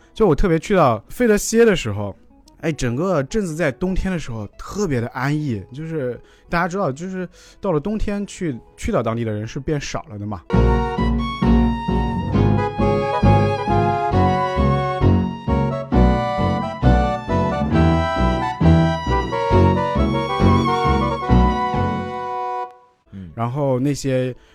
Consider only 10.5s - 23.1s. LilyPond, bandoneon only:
\new Staff \with { instrumentName = "Bandoneon" } { \time 4/4 \key b \minor \tempo 4 = 134 <fis' ais'>4 r2. | r8 <gis' b'>8 <gis' cis''>8. <b' dis''>16 <gis' cis''>8. <gis' b'>16 <eis' gis'>4 | <fis' cis''>2 r4 <ais' cis''>8 <cis'' e''>8 | <d'' fis''>4. <e'' g''>8 <d'' fis''>8. r16 <b' e''>8 <d'' fis''>8 |
<e'' g''>4. <fis'' a''>8 <e'' g''>8. r16 <g' b'>8 <ais' cis''>8~ | <ais' cis''>8 <b' d''>8 \tuplet 3/2 { <cis'' e''>8 <ais' cis''>8 <g' b'>8~ } <g' b'>8 <fis' ais'>8. <b' d''>16 <ais' cis''>16 <fis' b'>16~ | <fis' b'>2. r4 | }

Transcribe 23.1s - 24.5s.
嗯。然后那些，